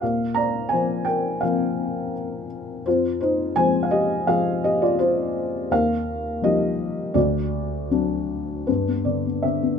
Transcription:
0.00 A#2 A#4 F5
0.34 D5 A#5
0.69 F3 C5 G#5
0.73 A#3 C4
1.05 A#4 G5
1.41 F3 A#3 C4 A#4 F5
2.86 F2 F4 C5
3.21 D#4 C5
3.56 F3 G#3 C4 C5 G#5
3.83 F5
3.91 G4 D#5
4.27 F3 G#3 C4 G#4 F5
4.64 G4 D#5
4.82 F4 D5
4.99 F4 C5
5.71 D#2 A#4 F5
6.42 F3 G3 D#4 G4 D#5
7.14 D2 F#4 D5
7.91 F#3 C4 D4
8.67 G2 D4 B4
8.87 B3
9.05 D3 D5
9.26 B3
9.43 D3 E5
9.62 B3

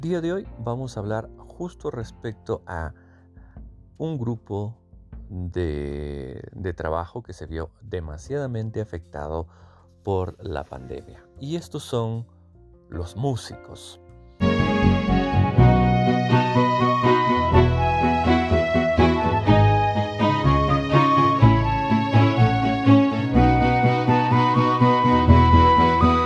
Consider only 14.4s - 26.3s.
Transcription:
Already playing: G#3 A#3 C#4 A#4 C#5
14.60 F#1 F#2 G#3 C#4 G#4
14.84 F#1 F#2 G#3 C#4
15.08 F#1 F#2 G#3 C#4 F#4 F#5
15.25 G#5
15.33 F#1 F#2 G#3 C#4
15.40 B2 G#5
15.45 D#4
15.49 F#4
15.54 F#4 B4 D#5
15.58 B1 B2 D#4 F#5
16.07 B2 F#4
16.31 B2 D#4 F#4 A5
16.55 B2 F#4 B4 B5
16.80 B2 F#4 C#6
17.04 B2 D#4 F#4 B5
17.28 B2 F#4 B4
17.35 E2
17.40 E4
17.44 F#4
17.49 B4
17.53 E1 E2 E4 F#4 E5 A5
17.78 G#5
18.01 E2 F#4
18.25 E2 E4 F#4 F#5
18.50 E2 F#4 B4 E5
18.75 E2 F#4
18.98 E2 E4 F#4 G#5
19.16 A5
19.22 E2 F#4 B4
19.29 G#2 A5
19.34 D#4
19.38 G#4
19.42 B4
19.47 G#1 G#2 D#4 D#5 G#5
19.96 G#2 D#4 G#4
20.20 G#2 D#4 B5
20.27 C#3
20.31 D#4
20.36 F4
20.40 F4 C#5
20.45 C#2 C#3 G#4 C#6
20.68 C#3 F4 D#6
20.92 C#3 D#4 F4 C#6
21.17 C#3 F4 G#4
21.23 A2
21.28 C#4
21.32 E4
21.37 C#5
21.41 A1 A2 C#4 E4 C#5 B5
21.64 A5
21.90 A2 E4
22.13 A2 C#4 E4 G#5
22.21 A2
22.25 C#4
22.30 F#4
22.34 C#5 F#5
22.38 A1 A2 C#4 A4
22.62 A2 C#4 F#4
22.86 A2 C#4
23.11 A2 C#4 A4
23.17 B2
23.22 D#4
23.26 F#4
23.31 B1 B2 D#4 B4
23.36 F#4 F#5
23.59 B2 D#4 F#4 B4
23.82 B2 D#4 F#4 B4
24.07 B2 D#4 F#4 B4 A5
24.31 B2 D#4 F#4 B4 B5
24.55 B2 D#4 F#4 B4 C#6
24.80 B2 D#4 F#4 B4 B5
25.03 B2 D#4 F#4 B4
25.11 E2
25.16 E4
25.20 F#4
25.24 B4 B5
25.29 E1 E2 E4 F#4
25.52 E2 E4 F#4 B4
25.77 E2 E4 F#4 B4
26.01 E2 E4 F#4 B4 D#6

